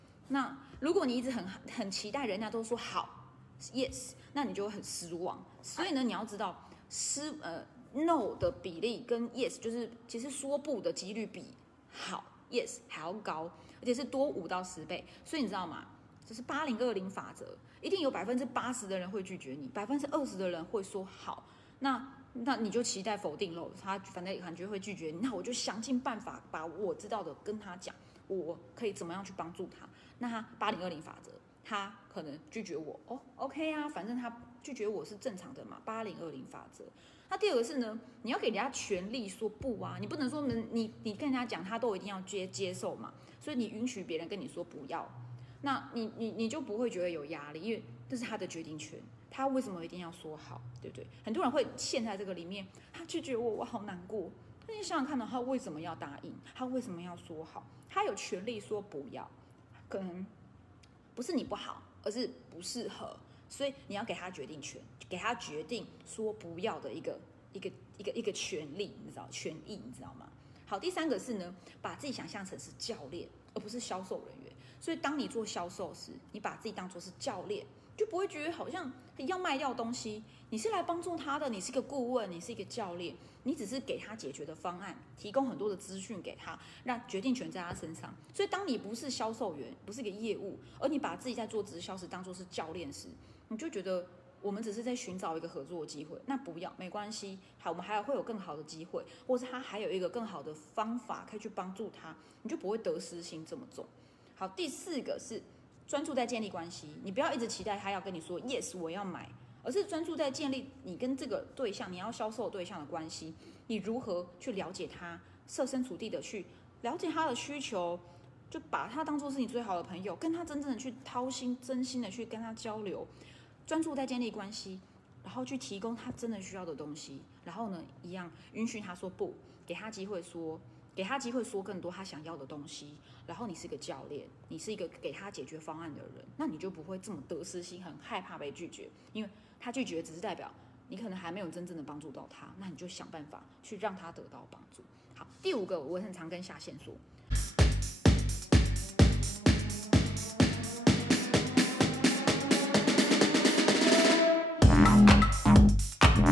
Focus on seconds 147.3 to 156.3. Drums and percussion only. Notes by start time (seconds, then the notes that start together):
147.35 open hi-hat
147.48 closed hi-hat
147.59 kick, snare, closed hi-hat
147.72 closed hi-hat
147.82 open hi-hat
148.06 kick, snare, closed hi-hat
148.19 closed hi-hat
148.29 open hi-hat
148.42 closed hi-hat
148.52 kick, snare, closed hi-hat
148.65 closed hi-hat
148.76 open hi-hat
148.89 closed hi-hat
148.99 kick, snare, closed hi-hat
149.12 closed hi-hat
149.23 open hi-hat
149.36 closed hi-hat
149.46 kick, snare, closed hi-hat
149.59 closed hi-hat
149.70 open hi-hat
149.83 closed hi-hat
149.93 kick, snare, closed hi-hat
150.06 closed hi-hat
150.17 open hi-hat
150.30 closed hi-hat
150.40 kick, snare, closed hi-hat
150.53 closed hi-hat
150.63 open hi-hat
150.77 closed hi-hat
150.87 kick, snare, closed hi-hat
151.00 closed hi-hat
151.10 snare, open hi-hat
151.23 closed hi-hat
151.34 kick, snare, closed hi-hat
151.47 closed hi-hat
151.57 snare, open hi-hat
151.81 kick, snare, closed hi-hat
151.94 closed hi-hat
152.04 snare, open hi-hat
152.17 closed hi-hat
152.27 kick, snare, closed hi-hat
152.40 closed hi-hat
152.51 snare, open hi-hat
152.64 closed hi-hat
152.74 kick, snare, closed hi-hat
152.87 snare, closed hi-hat
152.98 snare, open hi-hat
153.11 snare, closed hi-hat
153.21 kick, snare, closed hi-hat
153.34 snare, closed hi-hat
153.45 snare, open hi-hat
153.58 snare, closed hi-hat
153.68 kick, snare, closed hi-hat
153.75 snare
153.81 snare, closed hi-hat
153.86 snare
153.92 snare, open hi-hat
153.98 snare
154.05 snare, closed hi-hat
154.10 snare
154.62 kick, closed hi-hat, crash
154.75 closed hi-hat
154.85 open hi-hat, high woodblock
154.98 closed hi-hat
155.09 kick, clap, closed hi-hat
155.22 closed hi-hat, high woodblock
155.32 open hi-hat
155.56 kick, closed hi-hat
155.69 closed hi-hat
155.79 open hi-hat
155.92 closed hi-hat
156.03 kick, clap, closed hi-hat
156.16 closed hi-hat
156.26 open hi-hat